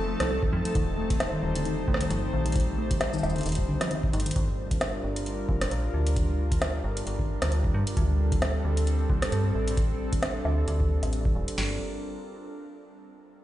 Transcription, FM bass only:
0.00 0.16 F1 medium
0.20 0.49 C2 medium
0.53 0.63 F2 loud
0.75 1.40 D#1 loud
1.43 1.85 D#1 medium
1.88 2.06 C2 medium
2.11 2.29 G1 loud
2.33 3.20 A#1 medium
3.23 3.42 D#1 medium
3.46 3.70 D#1 medium
3.68 3.78 C2 medium
4.13 4.32 G1 loud
4.36 5.00 G1 loud
5.04 5.45 G1 medium
5.49 5.67 F1 medium
5.71 5.90 A#1 medium
5.94 6.81 D2 medium
6.84 7.03 G1 medium
7.07 7.38 G1 medium
7.42 7.71 D2 medium
7.74 7.84 G2 loud
7.97 8.61 D2 loud
8.65 9.06 D2 medium
9.10 9.28 C2 medium
9.32 9.51 G2 loud
9.55 10.42 A1 medium
10.45 10.64 D2 medium
10.68 10.99 D2 medium
11.03 11.32 A1 medium
11.35 11.45 D1 loud
11.58 11.79 G1 medium

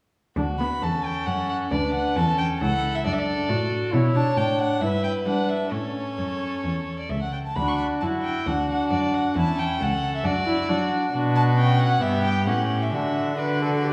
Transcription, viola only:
0.37 0.45 D4 soft
0.60 0.68 B3 soft
0.82 1.70 C#4 soft
1.72 2.18 D4 soft
2.17 2.63 C#4 soft
2.62 3.06 E4 soft
3.06 3.50 D4 medium
3.49 3.94 F#4 medium
3.93 4.17 E4 medium
4.16 4.36 D4 medium
4.37 4.84 D4 soft
4.82 5.27 E4 medium
5.28 5.73 D4 soft
5.72 7.36 C#4 soft
7.56 8.04 D4 soft
8.02 8.48 E4 soft
8.47 9.37 D4 soft
9.36 10.24 C#4 soft
10.24 10.32 D4 medium
10.46 10.71 E4 medium
10.69 11.12 D4 soft
11.13 11.54 D4 medium
11.57 12.02 C#4 medium
12.00 12.48 B3 medium
12.47 12.91 C#4 soft
12.92 13.37 D4 soft
13.37 13.63 B4 soft
13.62 13.83 A4 soft
13.84 13.93 G4 medium

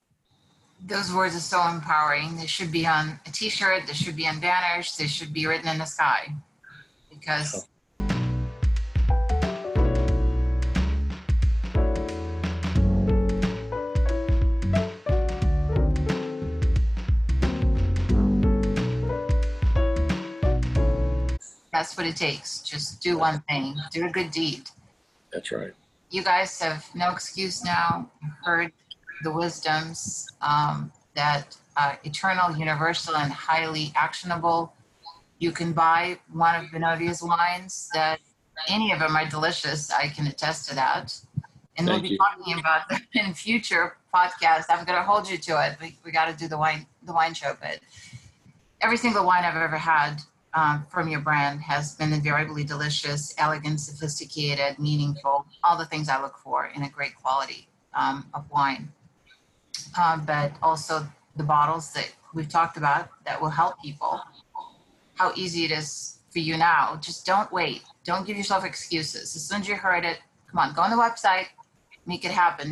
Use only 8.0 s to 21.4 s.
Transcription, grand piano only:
8.00 8.58 A3 medium
8.00 8.58 D4 medium
8.00 8.58 F#4 medium
8.00 8.59 G4 medium
8.00 8.59 B4 medium
9.10 9.29 B4 soft
9.10 9.29 G5 medium
9.30 9.42 A4 medium
9.30 9.42 F#5 medium
9.42 9.62 G4 medium
9.42 9.61 E5 medium
9.64 9.76 F#4 medium
9.64 9.95 D5 medium
9.75 10.92 A3 medium
9.75 10.92 D4 medium
9.75 10.92 E4 medium
9.75 10.93 F#4 medium
9.75 9.85 B4 medium
9.85 10.97 C#5 medium
11.74 12.63 A3 medium
11.74 12.64 D4 medium
11.74 12.64 E4 medium
11.74 12.65 F#4 medium
11.74 12.65 C#5 medium
12.75 13.22 E3 soft
12.75 13.23 A3 soft
12.75 13.09 C#4 medium
13.08 13.72 C#4 medium
13.08 13.77 A4 medium
13.72 14.07 D4 medium
13.72 14.08 B4 medium
14.06 14.72 E4 medium
14.06 14.76 C#5 medium
14.73 14.81 E5 loud
14.78 14.85 A4 medium
15.06 15.71 D5 medium
15.11 15.67 F#4 medium
15.69 15.75 A4 medium
15.69 15.80 A#4 medium
15.75 17.38 D#3 medium
15.75 17.38 F#3 medium
15.75 16.08 C4 medium
15.75 15.84 D4 medium
16.06 16.72 C4 medium
16.06 16.70 A4 medium
17.42 18.06 F#3 medium
17.42 18.06 A#3 soft
17.42 18.06 C4 medium
18.09 20.38 F#3 soft
18.09 20.39 A3 soft
18.09 20.39 B3 medium
18.44 19.00 C#4 medium
18.44 19.06 A4 medium
19.03 19.09 A#4 medium
19.09 19.73 D4 medium
19.09 19.78 B4 medium
19.76 20.39 E4 medium
19.76 20.39 C#5 loud
20.43 20.52 F#4 medium
20.43 20.51 D5 medium
20.76 21.23 D3 medium
20.76 21.23 E3 soft
20.76 21.23 A3 soft
20.76 21.24 C#4 medium
20.76 21.38 E4 medium
20.76 21.38 C#5 medium

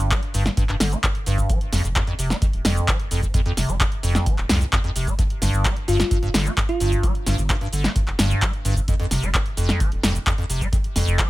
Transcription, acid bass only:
0.00 0.13 G2 loud
0.11 0.21 G3 medium
0.34 0.44 G2 loud
0.46 0.50 G2 medium
0.57 0.64 G2 loud
0.69 0.75 G2 loud
0.80 0.94 D3 medium
0.92 0.98 A#3 medium
1.03 1.07 G2 medium
1.26 1.51 G2 loud
1.50 1.59 F3 medium
1.73 1.82 F2 loud
1.84 1.88 F2 medium
1.96 2.02 F2 loud
2.07 2.14 F2 loud
2.19 2.32 C3 medium
2.30 2.37 G#3 medium
2.42 2.46 F2 medium
2.65 2.89 F2 loud
2.88 2.98 F3 medium
3.11 3.21 F2 loud
3.34 3.41 F2 loud
3.46 3.52 F2 loud
3.57 3.70 C3 medium
3.69 3.75 G#3 medium
3.80 3.84 F2 medium
4.03 4.28 F2 loud
4.26 4.36 F3 medium
4.49 4.59 F2 loud
4.61 4.65 F2 medium
4.73 4.79 F2 loud
4.84 4.90 F2 loud
4.96 5.09 C3 medium
5.07 5.14 G#3 medium
5.19 5.23 G2 medium
5.42 5.66 G2 loud
5.65 5.74 G3 medium
5.88 5.98 G2 loud
6.00 6.03 G2 medium
6.11 6.17 G2 loud
6.23 6.29 G2 loud
6.34 6.47 D3 medium
6.46 6.52 A#3 medium
6.57 6.61 G2 medium
6.80 7.05 G2 loud
7.03 7.13 G3 medium
7.27 7.36 G2 loud
7.38 7.42 G2 medium
7.50 7.56 G2 loud
7.61 7.68 G2 loud
7.73 7.86 D3 medium
7.84 7.91 A#3 medium
7.96 8.00 G2 medium
8.19 8.43 G2 loud
8.42 8.51 G3 medium
8.65 8.75 G2 loud
8.88 8.94 F2 loud
9.00 9.06 F2 loud
9.11 9.24 C3 medium
9.23 9.29 G#3 medium
9.34 9.38 F2 medium
9.57 9.82 F2 loud
9.80 9.90 F3 medium
10.03 10.13 F2 loud
10.15 10.19 F2 medium
10.26 10.33 F2 loud
10.38 10.44 F2 loud
10.50 10.63 C3 medium
10.61 10.67 G#3 medium
10.73 10.76 F2 medium
10.96 11.20 F2 loud
11.19 11.28 F3 medium

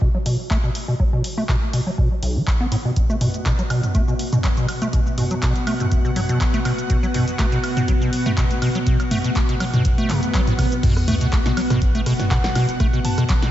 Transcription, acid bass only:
0.01 0.09 B2 medium
0.15 0.18 F#3 medium
0.26 0.37 B2 medium
0.50 0.58 A3 loud
0.64 0.70 B2 medium
0.88 0.95 B2 medium
1.00 1.04 F#3 medium
1.13 1.22 B2 medium
1.37 1.44 A3 loud
1.49 1.56 B2 medium
1.73 1.81 B2 medium
1.87 1.90 F#3 medium
1.98 2.09 B2 medium
2.23 2.37 B1 medium
2.36 2.42 F#3 medium
2.60 2.67 B3 loud
2.72 2.76 A2 loud
2.85 2.91 B2 medium
3.10 3.16 A3 loud
3.21 3.28 B2 medium
3.46 3.53 B2 medium
3.59 3.63 F#3 medium
3.70 3.81 B2 medium
3.95 4.02 A3 loud
4.08 4.14 B2 medium
4.33 4.39 B2 medium
4.44 4.48 F#3 medium
4.57 4.67 B2 medium
4.82 4.88 A3 medium
4.93 5.00 B2 medium
5.18 5.25 B2 medium
5.31 5.35 F#3 medium
5.42 5.53 B2 medium
5.67 5.74 A3 loud
5.80 5.86 B2 medium
6.05 6.11 B2 medium
6.16 6.20 F#3 medium
6.29 6.39 B2 medium
6.54 6.60 A3 loud
6.65 6.73 B2 medium
6.90 6.97 B2 medium
7.03 7.07 F#3 medium
7.14 7.25 B2 medium
7.39 7.46 A3 loud
7.52 7.59 B2 medium
7.77 7.83 B2 medium
7.88 7.93 F#3 medium
8.01 8.11 B2 medium
8.26 8.32 A3 loud
8.37 8.45 B2 medium
8.62 8.69 B2 medium
8.75 8.79 F#3 medium
8.87 8.98 B2 medium
9.11 9.18 A3 loud
9.24 9.31 B2 medium
9.49 9.55 B2 medium
9.60 9.65 F#3 medium
9.74 9.83 B2 medium
9.98 10.11 A3 loud
10.10 10.20 C3 medium
10.34 10.41 F#3 loud
10.47 10.54 A2 loud
10.59 10.66 C3 medium
10.83 10.94 B2 medium
11.08 11.15 A3 loud
11.21 11.27 B2 medium
11.46 11.52 B2 medium
11.57 11.61 F#3 medium
11.70 11.80 B2 medium
11.95 12.01 A3 loud
12.06 12.14 B2 medium
12.31 12.38 B2 medium
12.44 12.48 F#3 medium
12.56 12.66 B2 medium
12.80 12.87 A3 loud
12.93 13.00 B2 medium
13.18 13.24 B2 medium
13.29 13.34 F#3 medium
13.42 13.51 B2 medium

